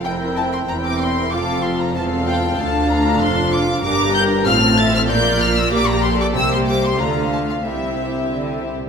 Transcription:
<<
  \new Staff \with { instrumentName = "Violin section" } { \time 2/4 \key c \mixolydian \tempo 4 = 95 g''8 a''16 c'''16 bes''16 d'''16 c'''8 | d'''8 c'''16 bes''16 a''8 g''8 | a''8 bes''8 c'''8 d'''8 | d'''8 g'''8 f'''8 a'''16 f'''16 |
g'''8 f'''16 e'''16 d'''16 bes''16 c'''16 d'''16 | e'''16 c'''16 d'''16 c'''16 bes''8 a''16 f''16 | e''4 r4 | }
  \new Staff \with { instrumentName = "Violin section" } { \time 2/4 \key c \mixolydian << { g''4 g''4 | f''4 f''4 | f''2 | bes''4 f''8 e''8 |
d''4 d''4 | c''4 f''4 | e''4. r8 | } \\ { bes'4 bes'4 | a'4 a'4 | a'2 | bes'4 a'4 |
bes'4 bes'8 a'8 | g'4 f'4 | g'4. r8 | } >> }
  \new Staff \with { instrumentName = "Viola section" } { \time 2/4 \key c \mixolydian <c' e'>4 <c' e'>4 | <c' f'>4 <c' f'>4 | <d' f'>2 | <d' g'>4 <c' f'>4 |
<bes f'>4 <bes g'>4 | <bes g'>4 <a d'>4 | <c' e'>4. r8 | }
  \new Staff \with { instrumentName = "Cello section" } { \clef bass \time 2/4 \key c \mixolydian f,4 e,4 | f,4 e,4 | d,4 f,4 | g,4 a,4 |
bes,4 bes,4 | c4 d4 | c4 d8 c16 bes,16 | }
  \new Staff \with { instrumentName = "Double bass section" } { \clef bass \time 2/4 \key c \mixolydian f,,4 e,,4 | f,,4 e,,4 | d,4 f,,4 | g,,4 a,,4 |
bes,,4 bes,,4 | c,4 d,4 | c,4. r8 | }
>>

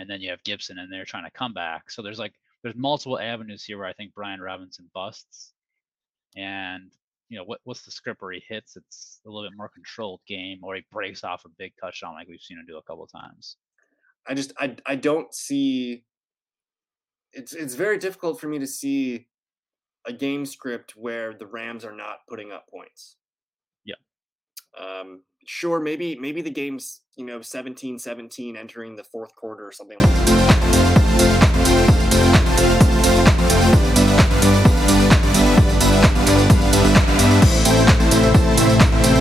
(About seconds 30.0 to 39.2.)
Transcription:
<<
  \new Staff \with { instrumentName = "Supersaw synth" } { \time 4/4 \key a \minor \tempo 4 = 130 <a c' f' c'' f''>16 r16 <a c' f' c'' g''>8 r16 <a c' f' c'' a''>16 <a c' f' c'' f''>16 r16 <a c' f' c'' a''>8 <a c' f' c'' f''>16 r8 <a c' f' c'' f''>16 <a c' f' c'' g''>8 | <a c' f' c'' f''>16 r16 <a c' f' c'' g''>8 r16 <a c' f' c'' a''>16 <a c' f' c'' f''>16 r16 <a c' f' c'' a''>8 <a c' f' c'' f''>16 r8 <a c' f' c'' f''>16 <a c' f' c'' g''>8 | <g b d' b' d''>16 r16 <g b d' b' e''>8 r16 <g b d' b' f''>16 <g b d' b' d''>16 r16 <g b d' b' f''>8 <g b d' b' d''>16 r8 <g b d' b' d''>16 <g b d' b' e''>8 | <g b d' b' d''>16 r16 <g b d' b' e''>8 r16 <g b d' b' f''>16 <g b d' b' d''>16 r16 <g b d' b' f''>8 <g b d' b' e''>16 <g b d' b' e''>8 <g b d' b' f''>16 <g b d' b' e''>8 |
<a c' e' c'' e''>16 r16 <a c' e' c'' g''>8 r16 <a c' e' c'' a''>16 <a c' e' c'' e''>16 r16 <a c' e' c'' a''>8 <a c' e' c'' e''>16 r8 <a c' e' c'' e''>16 <a c' e' c'' g''>8 | }
  \new Staff \with { instrumentName = "Analog synth pad" } { \time 4/4 \key a \minor r1 | r1 | r1 | r1 |
<c a e'>1 | }
  \new Staff \with { instrumentName = "Analog synth bass" } { \clef bass \time 4/4 \key a \minor f,,8 f,,8. f,,16 f,,8 f,,8 f,,8. f,,16 f,,8 | f,,8 f,,8. f,,16 f,,8 f,,8 f,,8. f,16 f,,8 | g,,8 g,,8. g,,16 g,,8 g,,8 g,,8. g,,16 g,,8 | g,,8 g,,8. g,,16 g,,8 g,,8 g,,16 g,,8 g,,16 g,8 |
a,,8 a,,8. a,,16 a,,8 a,,8 a,,8. a,,16 a,,8 | }
  \new DrumStaff \with { instrumentName = "Drums" } \drummode { \time 4/4 <bd tamb>16 tamb16 <hho cymr tamb>16 tamb16 <hc bd tamb>16 tamb16 <hho cymr tamb>16 tamb16 <bd tamb>16 tamb16 <hho cymr tamb>16 tamb16 <hc bd tamb>16 tamb16 <hho cymr tamb>16 tamb16 | <bd tamb>16 tamb16 <hho cymr tamb>16 tamb16 <hc bd tamb>16 tamb16 <hho cymr tamb>16 tamb16 <hho bd tamb>16 tamb16 <hho cymr tamb>16 tamb16 <hc bd tamb>16 tamb16 <hho cymr tamb>16 tamb16 | <bd tamb>16 tamb16 <hho cymr tamb>16 tamb16 <hc bd tamb>16 tamb16 <hho cymr tamb>16 tamb16 <bd tamb>16 tamb16 <hho cymr tamb>16 tamb16 <hc bd tamb>16 tamb16 <hho cymr tamb>16 tamb16 | <bd tamb>16 tamb16 <hho cymr tamb>16 tamb16 <hc bd tamb>16 tamb16 <hc hho cymr tamb>16 tamb16 <hho bd tamb>16 tamb16 <hho cymr tamb>16 tamb16 <hc bd tamb>16 tamb16 <hho cymr tamb>16 tamb16 |
<cymc bd tamb>16 tamb16 <hho cymr tamb>16 tamb16 <hc bd tamb>16 tamb16 <hho cymr tamb>16 tamb16 <bd tamb>8 <hho cymr tamb>16 tamb16 <hc bd tamb>8 <hho cymr tamb>16 tamb16 | }
>>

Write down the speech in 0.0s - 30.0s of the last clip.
And then you have Gibson and they're trying to come back. So there's like there's multiple avenues here where I think Brian Robinson busts. And you know, what what's the script where he hits? It's a little bit more controlled game, or he breaks off a big touchdown like we've seen him do a couple times. I just I I don't see. It's it's very difficult for me to see a game script where the Rams are not putting up points. Yeah. Um, sure, maybe maybe the game's you know 17-17 entering the fourth quarter or something